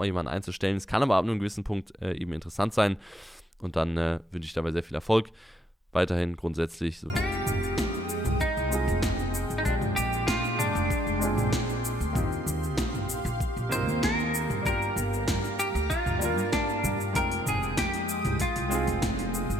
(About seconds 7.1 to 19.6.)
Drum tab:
HH |----------------|----------------|----------------|----------------|
SH |xxxxxxxxxxxxxxxx|xxxxxxxxxxxxxxxx|xxxxxxxxxxxxxxxx|xxxxxxxxxxxxxxxx|
SD |----o-------o---|----o-------o---|----o-------o---|----o-------o---|
T2 |--o----o----o---|-o----o----o----|o----o----o----o|----o----o----o-|
BD |o---o---o---o---|o---o---o---o---|o---o---o---o---|o---o---o---o---|

HH |oo--oo-ooo-ooo--|
SH |xxxxxxxxxxxxxxxx|
SD |----o-------o---|
T2 |--o----o----o---|
BD |o---o---o---o---|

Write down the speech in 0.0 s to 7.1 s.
jemanden einzustellen. Es kann aber ab einem gewissen Punkt äh, eben interessant sein und dann äh, wünsche ich dabei sehr viel Erfolg. Weiterhin grundsätzlich, so